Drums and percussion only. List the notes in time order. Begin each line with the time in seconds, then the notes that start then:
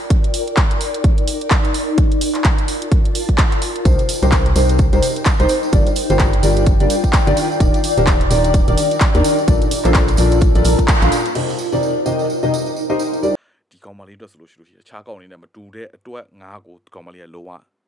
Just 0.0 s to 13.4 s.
0.10 kick, closed hi-hat
0.24 closed hi-hat
0.34 open hi-hat
0.48 closed hi-hat
0.57 kick, clap, closed hi-hat
0.71 closed hi-hat
0.81 open hi-hat
0.94 closed hi-hat
1.04 kick, closed hi-hat
1.18 closed hi-hat
1.28 open hi-hat
1.41 closed hi-hat
1.50 kick, clap, closed hi-hat
1.65 closed hi-hat
1.74 open hi-hat
1.98 kick, closed hi-hat
2.12 closed hi-hat
2.21 open hi-hat
2.35 clap, closed hi-hat
2.44 kick, clap, closed hi-hat
2.58 closed hi-hat
2.68 open hi-hat
2.82 closed hi-hat
2.92 kick, closed hi-hat
3.05 closed hi-hat
3.15 open hi-hat
3.29 kick, closed hi-hat
3.38 kick, clap, closed hi-hat
3.52 closed hi-hat
3.62 open hi-hat
3.76 closed hi-hat
3.85 kick, closed hi-hat, tambourine
3.99 closed hi-hat, tambourine
4.09 open hi-hat, tambourine
4.22 closed hi-hat, tambourine
4.32 kick, clap, closed hi-hat, tambourine
4.46 closed hi-hat
4.56 open hi-hat, tambourine
4.69 closed hi-hat, tambourine
4.78 kick, closed hi-hat, tambourine
4.93 closed hi-hat, tambourine
5.03 open hi-hat, tambourine
5.16 closed hi-hat, tambourine
5.25 kick, clap, closed hi-hat, tambourine
5.40 closed hi-hat, tambourine
5.49 open hi-hat, tambourine
5.63 tambourine
5.73 kick, closed hi-hat, tambourine
5.87 closed hi-hat, tambourine
5.96 open hi-hat, tambourine
6.10 closed hi-hat, tambourine
6.19 kick, clap, closed hi-hat, tambourine
6.33 closed hi-hat
6.43 open hi-hat, tambourine
6.56 closed hi-hat, tambourine
6.67 kick, closed hi-hat, tambourine
6.80 closed hi-hat, tambourine
6.90 open hi-hat, tambourine
7.04 kick, closed hi-hat, tambourine
7.13 kick, clap, closed hi-hat, tambourine
7.27 closed hi-hat, tambourine
7.37 open hi-hat, tambourine
7.52 tambourine
7.60 kick, closed hi-hat, tambourine
7.74 closed hi-hat, tambourine
7.84 open hi-hat, tambourine
7.98 closed hi-hat, tambourine
8.07 kick, clap, closed hi-hat, tambourine
8.21 closed hi-hat
8.31 open hi-hat, tambourine
8.44 closed hi-hat, tambourine
8.54 kick, closed hi-hat, tambourine
8.68 closed hi-hat, tambourine
8.78 open hi-hat, tambourine
8.91 closed hi-hat, tambourine
9.01 kick, clap, closed hi-hat, tambourine
9.15 closed hi-hat, tambourine
9.24 open hi-hat, tambourine
9.38 tambourine
9.48 kick, closed hi-hat, tambourine
9.62 closed hi-hat, tambourine
9.71 open hi-hat, tambourine
9.85 clap, closed hi-hat, tambourine
9.94 kick, clap, closed hi-hat, tambourine
10.08 closed hi-hat, tambourine
10.17 open hi-hat, tambourine
10.31 closed hi-hat, tambourine
10.41 kick, closed hi-hat, tambourine
10.55 closed hi-hat, tambourine
10.64 open hi-hat, tambourine
10.79 kick, closed hi-hat, tambourine
10.88 kick, clap, closed hi-hat, tambourine
11.02 closed hi-hat, tambourine
11.12 open hi-hat, tambourine
11.25 closed hi-hat, tambourine
11.35 tambourine, crash
11.49 tambourine
11.59 tambourine
11.72 tambourine
11.83 tambourine
12.06 tambourine
12.19 tambourine
12.30 tambourine
12.43 tambourine
12.54 tambourine
12.66 tambourine
12.76 tambourine
12.90 tambourine
12.99 tambourine
13.13 tambourine
13.23 tambourine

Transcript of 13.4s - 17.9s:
ဒီကောင်မလေးအတွက်ဆိုလို့ရှိလို့ရှိရင်အခြားကောင်လေးနဲ့မတူတဲ့အတွက်ငါကိုကောင်မလေးကလုံးဝ